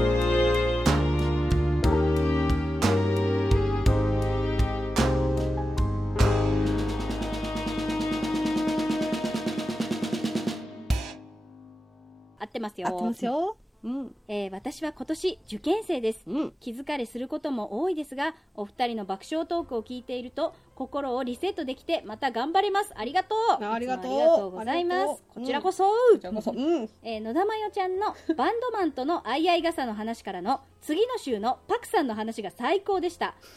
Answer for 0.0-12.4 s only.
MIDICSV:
0, 0, Header, 1, 5, 480
1, 0, Start_track
1, 0, Key_signature, -4, "major"
1, 0, Tempo, 656455
1, 1348, Time_signature, 6, 3, 24, 8
1, 2319, Tempo, 712589
1, 3279, Tempo, 774194
1, 3759, Tempo, 833333
1, 4239, Tempo, 867052
1, 7655, End_track
2, 0, Start_track
2, 0, Title_t, "String section"
2, 0, Program_c, 0, 48
2, 0, Note_on_c, 0, 65, 88
2, 0, Note_on_c, 0, 68, 88
2, 0, Note_on_c, 0, 72, 119
2, 609, Note_off_c, 0, 68, 0
2, 610, Note_off_c, 0, 65, 0
2, 644, Note_off_c, 0, 72, 0
2, 654, Note_on_c, 0, 65, 74
2, 657, Note_on_c, 0, 62, 68
2, 659, Note_on_c, 0, 70, 98
2, 1182, Note_off_c, 0, 70, 0
2, 1329, Note_off_c, 0, 65, 0
2, 1330, Note_off_c, 0, 62, 0
2, 1364, Note_on_c, 0, 61, 80
2, 1371, Note_on_c, 0, 58, 77
2, 1372, Note_on_c, 0, 67, 105
2, 2051, Note_off_c, 0, 61, 0
2, 2055, Note_off_c, 0, 58, 0
2, 2055, Note_off_c, 0, 67, 0
2, 2093, Note_on_c, 0, 67, 66
2, 2094, Note_on_c, 0, 61, 70
2, 2097, Note_on_c, 0, 70, 93
2, 2563, Note_off_c, 0, 70, 0
2, 2564, Note_on_c, 0, 68, 90
2, 2771, Note_off_c, 0, 61, 0
2, 2771, Note_off_c, 0, 67, 0
2, 2788, Note_on_c, 0, 63, 69
2, 2791, Note_on_c, 0, 60, 67
2, 2792, Note_on_c, 0, 67, 91
2, 2795, Note_off_c, 0, 68, 0
2, 3735, Note_off_c, 0, 63, 0
2, 3736, Note_off_c, 0, 60, 0
2, 3737, Note_off_c, 0, 67, 0
2, 4248, Note_on_c, 0, 63, 104
2, 6917, Note_off_c, 0, 63, 0
2, 7655, End_track
3, 0, Start_track
3, 0, Title_t, "Grand piano"
3, 0, Program_c, 1, 0
3, 0, Note_on_c, 1, 46, 72
3, 0, Note_on_c, 1, 56, 88
3, 0, Note_on_c, 1, 58, 77
3, 0, Note_on_c, 1, 62, 76
3, 0, Note_on_c, 1, 65, 78
3, 0, Note_on_c, 1, 68, 95
3, 49, Control_c, 1, 64, 127
3, 423, Note_off_c, 1, 56, 0
3, 425, Note_off_c, 1, 58, 0
3, 428, Note_off_c, 1, 62, 0
3, 430, Note_off_c, 1, 65, 0
3, 432, Note_off_c, 1, 68, 0
3, 608, Note_off_c, 1, 46, 0
3, 628, Note_on_c, 1, 56, 70
3, 633, Note_on_c, 1, 58, 66
3, 636, Note_on_c, 1, 62, 64
3, 642, Note_on_c, 1, 65, 67
3, 645, Note_on_c, 1, 68, 75
3, 1137, Note_off_c, 1, 56, 0
3, 1139, Note_off_c, 1, 58, 0
3, 1141, Note_off_c, 1, 62, 0
3, 1144, Note_off_c, 1, 65, 0
3, 1145, Note_off_c, 1, 68, 0
3, 1336, Note_on_c, 1, 58, 87
3, 1342, Note_on_c, 1, 61, 79
3, 1346, Note_on_c, 1, 51, 75
3, 1348, Note_on_c, 1, 63, 83
3, 1353, Note_on_c, 1, 67, 80
3, 1353, Note_on_c, 1, 69, 74
3, 1357, Control_c, 1, 64, 0
3, 1398, Note_off_c, 1, 69, 0
3, 1403, Note_on_c, 1, 70, 97
3, 1484, Control_c, 1, 64, 127
3, 1853, Note_off_c, 1, 58, 0
3, 1855, Note_off_c, 1, 61, 0
3, 1859, Note_off_c, 1, 63, 0
3, 1861, Note_off_c, 1, 67, 0
3, 1886, Note_off_c, 1, 70, 0
3, 2042, Note_off_c, 1, 51, 0
3, 2063, Note_on_c, 1, 58, 68
3, 2063, Note_on_c, 1, 61, 66
3, 2072, Note_on_c, 1, 63, 64
3, 2074, Note_on_c, 1, 66, 50
3, 2077, Note_on_c, 1, 70, 73
3, 2119, Note_on_c, 1, 67, 63
3, 2122, Note_off_c, 1, 66, 0
3, 2576, Note_off_c, 1, 58, 0
3, 2576, Note_off_c, 1, 61, 0
3, 2580, Note_off_c, 1, 63, 0
3, 2583, Note_off_c, 1, 70, 0
3, 2602, Note_off_c, 1, 67, 0
3, 2785, Note_on_c, 1, 56, 79
3, 2789, Note_on_c, 1, 60, 72
3, 2791, Note_on_c, 1, 44, 66
3, 2793, Note_on_c, 1, 63, 80
3, 2797, Control_c, 1, 64, 0
3, 2797, Note_on_c, 1, 72, 88
3, 2798, Note_on_c, 1, 67, 77
3, 2930, Control_c, 1, 64, 127
3, 3307, Note_off_c, 1, 56, 0
3, 3309, Note_off_c, 1, 60, 0
3, 3310, Note_off_c, 1, 63, 0
3, 3312, Note_off_c, 1, 67, 0
3, 3312, Note_off_c, 1, 72, 0
3, 3492, Note_off_c, 1, 44, 0
3, 3508, Note_on_c, 1, 56, 76
3, 3514, Note_on_c, 1, 60, 69
3, 3515, Note_on_c, 1, 63, 73
3, 3519, Note_on_c, 1, 67, 75
3, 3522, Note_on_c, 1, 72, 92
3, 3756, Note_on_c, 1, 75, 66
3, 3866, Note_off_c, 1, 75, 0
3, 3875, Note_on_c, 1, 80, 68
3, 3986, Note_off_c, 1, 80, 0
3, 3989, Note_on_c, 1, 84, 69
3, 4021, Note_off_c, 1, 56, 0
3, 4023, Note_off_c, 1, 60, 0
3, 4024, Note_off_c, 1, 63, 0
3, 4026, Note_off_c, 1, 67, 0
3, 4027, Note_off_c, 1, 72, 0
3, 4212, Note_on_c, 1, 56, 90
3, 4219, Note_off_c, 1, 84, 0
3, 4225, Note_on_c, 1, 60, 77
3, 4238, Note_on_c, 1, 32, 88
3, 4239, Note_on_c, 1, 63, 76
3, 4246, Control_c, 1, 64, 0
3, 4251, Note_on_c, 1, 67, 78
3, 4264, Note_on_c, 1, 68, 96
3, 4349, Control_c, 1, 64, 127
3, 6899, Note_off_c, 1, 56, 0
3, 6906, Note_off_c, 1, 60, 0
3, 6912, Note_off_c, 1, 32, 0
3, 6912, Note_off_c, 1, 63, 0
3, 6918, Note_off_c, 1, 67, 0
3, 6925, Note_off_c, 1, 68, 0
3, 7655, End_track
4, 0, Start_track
4, 0, Title_t, "Fingered electric bass"
4, 0, Program_c, 2, 33
4, 0, Note_on_c, 2, 34, 115
4, 604, Note_off_c, 2, 34, 0
4, 629, Note_on_c, 2, 38, 96
4, 1078, Note_off_c, 2, 38, 0
4, 1109, Note_on_c, 2, 38, 97
4, 1329, Note_off_c, 2, 38, 0
4, 1342, Note_on_c, 2, 39, 99
4, 2040, Note_off_c, 2, 39, 0
4, 2069, Note_on_c, 2, 43, 91
4, 2523, Note_off_c, 2, 43, 0
4, 2550, Note_on_c, 2, 31, 88
4, 2768, Note_off_c, 2, 31, 0
4, 2785, Note_on_c, 2, 32, 103
4, 3489, Note_off_c, 2, 32, 0
4, 3516, Note_on_c, 2, 36, 92
4, 3972, Note_off_c, 2, 36, 0
4, 3993, Note_on_c, 2, 31, 87
4, 4219, Note_off_c, 2, 31, 0
4, 4240, Note_on_c, 2, 32, 96
4, 6913, Note_off_c, 2, 32, 0
4, 7655, End_track
5, 0, Start_track
5, 0, Title_t, "Drums"
5, 156, Note_on_c, 9, 51, 50
5, 229, Note_off_c, 9, 51, 0
5, 397, Note_on_c, 9, 51, 49
5, 470, Note_off_c, 9, 51, 0
5, 625, Note_on_c, 9, 51, 82
5, 635, Note_on_c, 9, 38, 115
5, 635, Note_on_c, 9, 39, 98
5, 699, Note_off_c, 9, 51, 0
5, 708, Note_off_c, 9, 38, 0
5, 708, Note_off_c, 9, 39, 0
5, 869, Note_on_c, 9, 51, 43
5, 881, Note_on_c, 9, 38, 33
5, 943, Note_off_c, 9, 51, 0
5, 954, Note_off_c, 9, 38, 0
5, 1100, Note_on_c, 9, 51, 48
5, 1109, Note_on_c, 9, 36, 99
5, 1173, Note_off_c, 9, 51, 0
5, 1182, Note_off_c, 9, 36, 0
5, 1344, Note_on_c, 9, 51, 77
5, 1345, Note_on_c, 9, 36, 118
5, 1418, Note_off_c, 9, 36, 0
5, 1418, Note_off_c, 9, 51, 0
5, 1582, Note_on_c, 9, 51, 50
5, 1655, Note_off_c, 9, 51, 0
5, 1825, Note_on_c, 9, 36, 93
5, 1829, Note_on_c, 9, 51, 47
5, 1898, Note_off_c, 9, 36, 0
5, 1902, Note_off_c, 9, 51, 0
5, 2065, Note_on_c, 9, 51, 80
5, 2068, Note_on_c, 9, 39, 95
5, 2075, Note_on_c, 9, 38, 119
5, 2138, Note_off_c, 9, 51, 0
5, 2141, Note_off_c, 9, 39, 0
5, 2148, Note_off_c, 9, 38, 0
5, 2313, Note_on_c, 9, 51, 44
5, 2381, Note_off_c, 9, 51, 0
5, 2548, Note_on_c, 9, 51, 45
5, 2549, Note_on_c, 9, 36, 95
5, 2616, Note_off_c, 9, 51, 0
5, 2617, Note_off_c, 9, 36, 0
5, 2782, Note_on_c, 9, 51, 74
5, 2784, Note_on_c, 9, 36, 120
5, 2850, Note_off_c, 9, 51, 0
5, 2852, Note_off_c, 9, 36, 0
5, 3025, Note_on_c, 9, 51, 47
5, 3093, Note_off_c, 9, 51, 0
5, 3276, Note_on_c, 9, 36, 93
5, 3280, Note_on_c, 9, 51, 47
5, 3339, Note_off_c, 9, 36, 0
5, 3342, Note_off_c, 9, 51, 0
5, 3511, Note_on_c, 9, 39, 97
5, 3512, Note_on_c, 9, 51, 85
5, 3520, Note_on_c, 9, 38, 113
5, 3573, Note_off_c, 9, 39, 0
5, 3574, Note_off_c, 9, 51, 0
5, 3582, Note_off_c, 9, 38, 0
5, 3760, Note_on_c, 9, 51, 44
5, 3769, Note_on_c, 9, 38, 35
5, 3817, Note_off_c, 9, 51, 0
5, 3827, Note_off_c, 9, 38, 0
5, 3992, Note_on_c, 9, 51, 48
5, 3996, Note_on_c, 9, 36, 96
5, 4049, Note_off_c, 9, 51, 0
5, 4053, Note_off_c, 9, 36, 0
5, 4235, Note_on_c, 9, 39, 78
5, 4239, Note_on_c, 9, 36, 113
5, 4240, Note_on_c, 9, 49, 94
5, 4291, Note_off_c, 9, 39, 0
5, 4295, Note_off_c, 9, 36, 0
5, 4296, Note_off_c, 9, 49, 0
5, 4487, Note_on_c, 9, 38, 47
5, 4543, Note_off_c, 9, 38, 0
5, 4553, Note_on_c, 9, 38, 52
5, 4609, Note_off_c, 9, 38, 0
5, 4611, Note_on_c, 9, 38, 48
5, 4667, Note_off_c, 9, 38, 0
5, 4674, Note_on_c, 9, 38, 46
5, 4729, Note_off_c, 9, 38, 0
5, 4732, Note_on_c, 9, 38, 58
5, 4787, Note_off_c, 9, 38, 0
5, 4795, Note_on_c, 9, 38, 58
5, 4851, Note_off_c, 9, 38, 0
5, 4858, Note_on_c, 9, 38, 53
5, 4913, Note_off_c, 9, 38, 0
5, 4918, Note_on_c, 9, 38, 55
5, 4973, Note_off_c, 9, 38, 0
5, 4985, Note_on_c, 9, 38, 60
5, 5041, Note_off_c, 9, 38, 0
5, 5047, Note_on_c, 9, 38, 63
5, 5102, Note_off_c, 9, 38, 0
5, 5109, Note_on_c, 9, 38, 61
5, 5164, Note_off_c, 9, 38, 0
5, 5169, Note_on_c, 9, 38, 65
5, 5224, Note_off_c, 9, 38, 0
5, 5231, Note_on_c, 9, 38, 64
5, 5286, Note_off_c, 9, 38, 0
5, 5296, Note_on_c, 9, 38, 65
5, 5352, Note_off_c, 9, 38, 0
5, 5359, Note_on_c, 9, 38, 74
5, 5414, Note_off_c, 9, 38, 0
5, 5421, Note_on_c, 9, 38, 68
5, 5476, Note_off_c, 9, 38, 0
5, 5482, Note_on_c, 9, 38, 70
5, 5537, Note_off_c, 9, 38, 0
5, 5543, Note_on_c, 9, 38, 70
5, 5598, Note_off_c, 9, 38, 0
5, 5605, Note_on_c, 9, 38, 73
5, 5660, Note_off_c, 9, 38, 0
5, 5664, Note_on_c, 9, 38, 74
5, 5719, Note_off_c, 9, 38, 0
5, 5729, Note_on_c, 9, 38, 83
5, 5785, Note_off_c, 9, 38, 0
5, 5792, Note_on_c, 9, 38, 74
5, 5847, Note_off_c, 9, 38, 0
5, 5856, Note_on_c, 9, 38, 84
5, 5911, Note_off_c, 9, 38, 0
5, 5919, Note_on_c, 9, 38, 83
5, 5974, Note_off_c, 9, 38, 0
5, 5977, Note_on_c, 9, 38, 85
5, 6032, Note_off_c, 9, 38, 0
5, 6043, Note_on_c, 9, 38, 85
5, 6099, Note_off_c, 9, 38, 0
5, 6106, Note_on_c, 9, 38, 75
5, 6161, Note_off_c, 9, 38, 0
5, 6167, Note_on_c, 9, 38, 72
5, 6222, Note_off_c, 9, 38, 0
5, 6229, Note_on_c, 9, 38, 90
5, 6285, Note_off_c, 9, 38, 0
5, 6290, Note_on_c, 9, 38, 89
5, 6345, Note_off_c, 9, 38, 0
5, 6354, Note_on_c, 9, 38, 86
5, 6409, Note_off_c, 9, 38, 0
5, 6411, Note_on_c, 9, 38, 91
5, 6466, Note_off_c, 9, 38, 0
5, 6473, Note_on_c, 9, 38, 91
5, 6529, Note_off_c, 9, 38, 0
5, 6536, Note_on_c, 9, 38, 96
5, 6591, Note_off_c, 9, 38, 0
5, 6600, Note_on_c, 9, 38, 101
5, 6655, Note_off_c, 9, 38, 0
5, 6840, Note_on_c, 9, 36, 111
5, 6841, Note_on_c, 9, 49, 108
5, 6895, Note_off_c, 9, 36, 0
5, 6896, Note_off_c, 9, 49, 0
5, 7655, End_track
0, 0, End_of_file